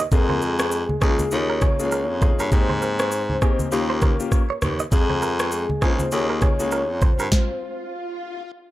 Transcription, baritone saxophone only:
0.12 0.85 F2 loud
1.02 1.23 C#2 loud
1.32 1.66 D#2 loud
1.79 2.11 C#2 medium
2.09 2.31 F2 medium
2.39 2.48 G2 medium
2.52 3.38 G#2 loud
3.72 4.15 D#2 loud
4.62 4.83 D#2 medium
4.92 5.65 F2 loud
5.82 6.03 C#2 loud
6.12 6.46 D#2 loud
6.59 6.91 C#2 medium
6.89 7.11 F2 medium
7.19 7.28 G2 medium

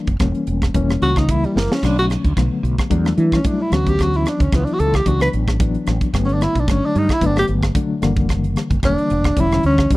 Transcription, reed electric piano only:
0.00 0.11 E3 loud
0.00 0.12 G3 medium
0.00 0.12 A#3 medium
0.00 0.12 D4 medium
0.20 0.69 E3 medium
0.20 0.69 G3 medium
0.20 0.69 A#3 medium
0.20 0.69 C#4 medium
0.75 1.23 E3 medium
0.75 1.23 G3 medium
0.75 1.23 A#3 medium
0.75 1.23 C#4 loud
1.29 1.77 E3 medium
1.29 1.77 G3 medium
1.29 1.78 A#3 medium
1.29 1.78 E4 medium
1.83 2.31 D3 medium
1.83 2.31 F#3 medium
1.83 2.32 A3 medium
1.83 2.32 C#4 medium
2.37 2.85 D3 medium
2.37 2.85 F#3 medium
2.37 2.85 A3 medium
2.37 2.85 B3 medium
2.90 3.39 F#3 medium
2.90 3.39 G3 medium
2.90 3.39 A3 medium
2.90 3.39 D4 loud
3.44 3.71 F#3 medium
3.44 3.72 G3 medium
3.44 3.72 A3 medium
3.44 3.72 E4 medium
3.72 4.44 E3 medium
3.72 4.44 F#3 medium
3.72 4.44 B3 medium
3.72 4.45 C#4 medium
4.52 5.00 E3 medium
4.52 5.00 F#3 medium
4.52 5.00 B3 medium
4.52 5.01 E4 medium
5.06 5.55 E3 medium
5.06 5.54 F#3 medium
5.06 5.55 B3 medium
5.06 5.55 D4 loud
5.60 6.08 E3 medium
5.60 6.09 F#3 medium
5.60 6.09 B3 medium
5.60 6.09 D4 medium
6.13 6.61 D3 medium
6.13 6.62 F#3 medium
6.13 6.62 A3 medium
6.13 6.62 B3 medium
6.67 7.16 D3 medium
6.67 7.16 F#3 medium
6.67 7.16 A3 medium
6.67 7.16 D4 medium
7.21 7.70 D3 medium
7.21 7.70 F#3 medium
7.21 7.70 A3 medium
7.21 7.71 B3 medium
7.75 8.01 D3 medium
7.75 8.02 F#3 medium
7.75 8.03 A3 medium
7.75 8.03 D4 medium
8.02 8.74 D3 medium
8.02 8.74 E3 medium
8.02 8.75 G3 medium
8.02 8.75 A#3 loud
8.83 9.31 D3 medium
8.83 9.31 E3 medium
8.83 9.31 G3 medium
8.83 9.32 A#3 medium
9.37 9.85 D3 medium
9.37 9.86 E3 medium
9.37 9.86 G3 medium
9.37 9.86 C#4 medium
9.90 9.97 D3 medium
9.90 9.97 E3 medium
9.90 9.97 G3 medium
9.90 9.97 C#4 medium

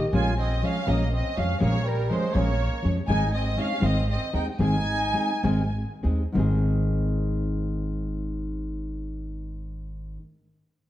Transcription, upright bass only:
0.13 0.61 A#1 medium
0.88 1.20 A#1 medium
1.37 1.53 F2 medium
1.62 2.09 A#1 medium
2.35 2.66 A#1 medium
2.85 3.00 F2 medium
3.08 3.55 G#1 medium
3.82 4.15 G#1 medium
4.34 4.50 D#2 medium
4.59 5.13 G#1 medium
5.43 5.83 G#1 medium
6.05 6.25 D#2 medium
6.35 10.16 G#1 medium

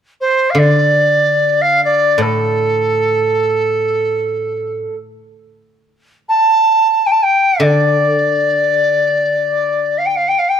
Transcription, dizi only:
0.20 0.52 C5 medium
0.50 0.61 F5 soft
0.59 1.63 D5 medium
1.61 1.83 F5 medium
1.84 2.23 D5 medium
2.22 4.95 A4 medium
6.29 7.08 A5 medium
7.06 7.13 G5 medium
7.11 7.24 A5 medium
7.23 7.64 G5 medium
7.63 9.99 D5 medium
9.98 10.07 F5 medium
10.06 10.17 G5 medium
10.16 10.30 F5 medium
10.28 10.40 G5 medium
10.39 10.50 F5 medium
10.49 10.59 G5 medium

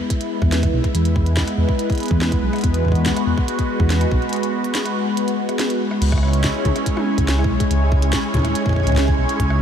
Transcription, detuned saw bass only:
0.42 0.67 E2 medium
0.74 0.80 B1 medium
0.95 1.41 E2 medium
1.58 1.65 E2 medium
2.11 2.36 E2 medium
2.43 2.49 B1 medium
2.64 3.10 E2 medium
3.27 3.34 E2 medium
3.80 4.05 E2 medium
4.12 4.18 B1 medium
6.02 6.48 C#2 loud
6.65 6.72 C#2 medium
7.18 7.43 C#2 medium
7.50 7.56 B1 medium
7.71 8.17 C#2 loud
8.34 8.41 C#2 medium
8.87 9.12 C#2 medium
9.19 9.25 B1 medium
9.40 9.61 C#2 loud

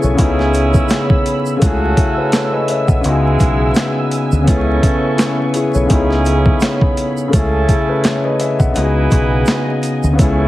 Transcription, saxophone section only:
0.19 1.24 C#4 loud
0.19 1.24 E4 medium
0.19 1.24 G#4 loud
1.63 2.67 A3 medium
1.63 2.67 C#4 medium
1.63 2.67 F#4 loud
3.05 4.10 G#3 loud
3.05 4.10 E4 medium
3.05 4.10 G#4 loud
4.47 5.52 C#4 medium
4.47 5.52 E4 medium
4.47 5.52 A4 loud
5.90 6.95 C#4 medium
5.90 6.95 E4 medium
5.90 6.95 G#4 loud
7.33 8.38 C#4 medium
7.33 8.38 E4 medium
7.33 8.38 A4 medium
8.76 9.81 E4 medium
8.76 9.81 G#4 medium
8.76 9.81 B4 loud
10.19 10.48 C#4 medium
10.19 10.48 E4 loud
10.19 10.48 A4 medium

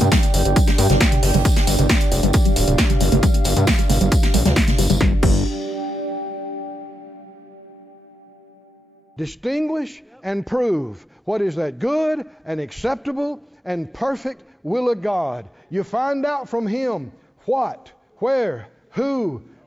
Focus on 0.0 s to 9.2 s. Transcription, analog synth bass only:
0.01 0.09 G2 medium
0.34 0.43 G1 loud
0.45 0.54 G1 medium
0.78 0.87 G2 loud
0.90 0.98 G1 medium
1.23 1.32 G1 medium
1.34 1.43 G1 medium
1.67 1.76 G1 loud
1.79 1.87 G1 medium
2.12 2.21 F1 loud
2.23 2.32 G1 medium
2.56 2.65 D1 loud
2.68 2.76 D1 medium
3.01 3.10 G1 medium
3.12 3.21 G1 medium
3.45 3.54 G1 loud
3.56 3.65 G2 medium
3.90 3.99 G1 loud
4.01 4.09 G1 medium
4.34 4.43 A#1 loud
4.45 4.54 D2 medium
4.78 4.87 G1 medium
4.90 4.98 G1 medium
5.01 5.13 G1 medium
5.23 5.43 G1 loud

